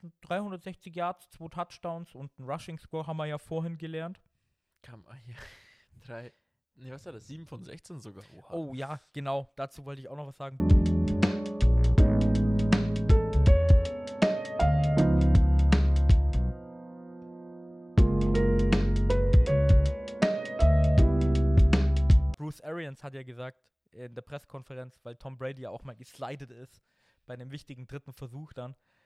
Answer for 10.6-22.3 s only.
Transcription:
10.60 11.05 E2 loud
10.60 11.01 F#3 medium
10.60 11.01 G#3 soft
10.60 11.01 D4 medium
10.60 11.55 D5 medium
10.70 kick medium
10.70 closed hi-hat soft
10.86 closed hi-hat medium
11.08 11.23 F#2 medium
11.08 closed hi-hat medium
11.23 finger snap medium
11.23 snare loud
11.23 closed hi-hat medium
11.46 closed hi-hat soft
11.61 11.97 A#1 loud
11.61 closed hi-hat medium
11.84 closed hi-hat medium
11.98 13.29 A1 loud
11.98 12.51 G#3 medium
11.98 12.51 B3 medium
11.98 12.51 C#4 medium
11.98 12.51 D#4 medium
11.98 kick loud
11.98 closed hi-hat medium
12.21 closed hi-hat soft
12.35 closed hi-hat medium
12.59 closed hi-hat soft
12.72 finger snap medium
12.72 snare loud
12.72 closed hi-hat medium
12.96 closed hi-hat medium
13.09 13.49 A4 medium
13.09 kick medium
13.09 closed hi-hat medium
13.33 13.47 C#2 medium
13.33 closed hi-hat soft
13.46 13.83 E2 loud
13.46 14.25 C#5 medium
13.46 kick medium
13.46 closed hi-hat medium
13.69 kick medium
13.69 closed hi-hat soft
13.85 closed hi-hat medium
14.07 closed hi-hat medium
14.22 14.61 D#5 loud
14.22 finger snap medium
14.22 snare loud
14.22 closed hi-hat medium
14.45 closed hi-hat soft
14.59 14.96 D2 medium
14.59 17.18 F5 loud
14.59 closed hi-hat medium
14.84 closed hi-hat soft
14.97 16.30 C#2 loud
14.97 15.50 F3 medium
14.97 15.51 B3 soft
14.97 15.51 D#4 medium
14.97 closed hi-hat medium
15.21 closed hi-hat soft
15.35 kick medium
15.35 closed hi-hat medium
15.59 closed hi-hat soft
15.72 finger snap medium
15.72 snare loud
15.72 closed hi-hat medium
15.96 closed hi-hat medium
16.09 kick medium
16.09 closed hi-hat medium
16.33 16.48 B1 medium
16.33 closed hi-hat soft
17.97 19.29 F#1 loud
17.97 19.06 G#3 medium
17.97 19.07 A#3 soft
17.97 19.07 F4 medium
17.97 kick loud
17.97 closed hi-hat medium
18.21 closed hi-hat soft
18.34 19.06 A#4 medium
18.34 closed hi-hat medium
18.59 closed hi-hat soft
18.72 finger snap medium
18.72 snare loud
18.72 closed hi-hat medium
18.96 closed hi-hat soft
19.10 19.49 B4 medium
19.10 closed hi-hat medium
19.33 19.48 A#1 medium
19.33 kick medium
19.33 closed hi-hat soft
19.46 19.84 C#2 medium
19.46 20.25 C#5 medium
19.46 closed hi-hat medium
19.69 kick medium
19.69 closed hi-hat soft
19.86 closed hi-hat medium
20.08 closed hi-hat soft
20.22 20.61 D#5 loud
20.22 finger snap medium
20.22 snare loud
20.22 closed hi-hat medium
20.45 closed hi-hat soft
20.59 20.97 D2 medium
20.59 22.34 E5 medium
20.59 closed hi-hat medium
20.84 closed hi-hat soft
20.98 22.29 C#2 loud
20.98 22.06 G3 medium
20.98 22.07 B3 soft
20.98 22.07 E4 medium
20.98 kick loud
20.98 closed hi-hat medium
21.21 closed hi-hat soft
21.35 closed hi-hat medium
21.57 kick medium
21.57 closed hi-hat soft
21.73 finger snap medium
21.73 snare loud
21.73 closed hi-hat medium
21.96 closed hi-hat medium
22.10 kick medium
22.10 closed hi-hat medium

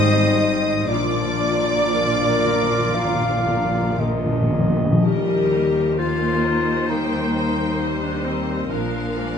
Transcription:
0.00 0.89 G#1 medium
0.00 0.89 G#2 medium
0.00 0.94 G#2 medium
0.00 0.93 D#3 medium
0.00 0.85 G3 medium
0.00 0.93 G3 medium
0.00 0.84 C4 medium
0.00 0.89 D#4 medium
0.00 0.93 D#4 medium
0.00 0.88 C5 medium
0.00 0.93 C5 medium
0.00 0.37 D#5 medium
0.00 0.85 D#5 medium
0.00 0.89 D#5 medium
0.00 0.89 D#6 loud
0.13 0.94 G4 medium
0.38 0.94 D#5 medium
0.63 0.94 C6 medium
0.86 4.78 A#1 medium
0.86 4.78 A#2 medium
0.86 4.79 A#2 medium
0.86 4.00 D4 medium
0.86 3.97 D5 medium
0.86 1.83 D5 medium
0.86 3.98 D5 medium
0.86 4.02 D6 medium
0.90 4.79 F3 medium
0.90 4.79 F4 medium
0.97 1.05 A#2 soft
1.15 1.23 A#2 soft
1.15 4.27 F3 soft
1.24 1.32 A#2 soft
1.33 1.40 A#2 soft
1.42 1.49 A#2 soft
1.42 4.00 A#3 soft
1.60 1.67 A#2 soft
1.68 1.76 A#2 soft
1.68 2.21 A#4 soft
1.77 1.84 A#2 soft
1.85 1.93 A#2 soft
1.94 2.02 A#2 soft
1.94 5.08 F4 medium
1.94 2.96 A#4 medium
2.03 2.10 A#2 medium
2.11 2.19 A#2 soft
2.20 2.27 A#2 medium
2.20 3.74 A#4 soft
2.28 2.36 A#2 medium
2.37 2.44 A#2 medium
2.45 2.52 A#2 medium
2.45 2.98 A#5 medium
2.53 2.61 A#2 medium
2.62 2.70 A#2 medium
2.71 2.78 A#2 medium
2.71 3.23 F5 medium
2.79 2.88 A#2 medium
2.89 2.97 A#2 medium
2.95 3.04 A#2 medium
2.95 4.02 F5 medium
2.99 3.48 A#5 medium
3.05 3.13 A#2 medium
3.14 3.20 A#2 medium
3.21 3.28 A#2 medium
3.21 5.08 F5 medium
3.29 3.36 A#2 medium
3.37 3.45 A#2 medium
3.46 3.53 A#2 medium
3.46 7.39 A#5 medium
3.54 3.63 A#2 medium
3.64 3.71 A#2 medium
3.72 3.80 A#2 medium
3.72 6.43 A#4 medium
3.81 3.89 A#2 medium
3.90 3.97 A#2 medium
3.98 4.07 A#2 medium
3.98 4.53 A#3 medium
3.98 5.03 D#5 medium
4.08 4.14 A#2 loud
4.15 4.23 A#2 medium
4.24 4.32 A#2 loud
4.24 4.78 F3 soft
4.33 4.40 A#2 loud
4.41 4.49 A#2 loud
4.50 4.58 A#2 loud
4.50 5.50 A#3 soft
4.59 4.67 A#2 loud
4.68 4.75 A#2 loud
4.76 4.83 A#2 loud
4.76 5.08 F3 soft
4.84 4.91 A#2 loud
4.92 5.00 A#2 loud
5.02 8.66 D#2 medium
5.02 8.67 D#2 medium
5.02 8.74 D#3 medium
5.02 5.93 G3 medium
5.02 6.00 G4 medium
5.02 5.93 A#4 medium
5.02 5.94 D#5 medium
5.51 7.35 A#3 soft
5.95 6.86 A#3 medium
5.95 6.91 F4 medium
5.95 7.80 G4 soft
5.95 8.69 C5 medium
5.99 6.45 F5 medium
6.44 8.26 A#4 soft
6.44 6.90 D#5 medium
6.88 8.74 G3 soft
6.88 7.79 A#3 medium
6.88 8.05 D#4 medium
6.88 7.33 G4 medium
6.92 7.35 G5 medium
7.36 9.37 A#3 soft
7.36 8.71 C5 medium
7.36 7.81 G5 medium
7.81 8.71 G3 medium
7.81 8.74 G4 soft
7.81 8.71 D#5 soft
8.03 8.27 D4 medium
8.26 8.72 C4 medium
8.26 9.37 A#4 soft
8.68 9.37 A#1 medium
8.68 9.37 A#2 medium
8.68 9.37 F3 medium
8.68 9.37 D4 medium
8.68 9.12 A#4 medium
8.68 9.15 A#4 medium
8.68 9.37 F5 medium
9.14 9.37 G#3 soft
9.14 9.37 A#4 medium
9.14 9.37 D5 medium

